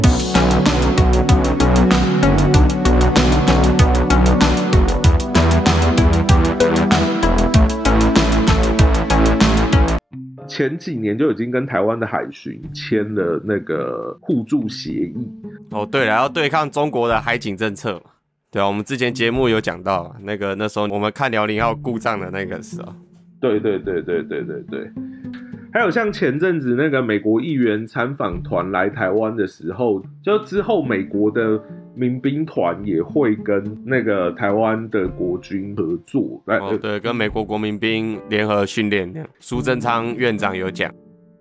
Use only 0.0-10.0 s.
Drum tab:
CC |x---------------|----------------|----------------|----------------|
HH |xxxxxxxxxxxxx-xx|xxxxxxxxxxxxxxxx|xxxxxxxxxxxxx-xx|xxxxxxxxxxxxxxxx|
SD |--o-o-------o---|----o-o-----o---|--o-o-------o---|----o-o-----o---|
BD |o-----o-o-------|o-------o-----o-|o-----o-o-------|o-----o-o-----o-|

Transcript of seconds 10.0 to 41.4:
前几年就已经跟台湾的海巡签了那个互助协议。哦，对，然后对抗中国的海警政策嘛。对啊，我们之前节目有讲到那个那时候我们看辽宁号故障的那个时候。对对对对对对对。还有像前阵子那个美国议员参访团来台湾的时候，就之后美国的。民兵团也会跟那个台湾的国军合作，哦，对，跟美国国民兵联合训练。苏贞昌院长有讲，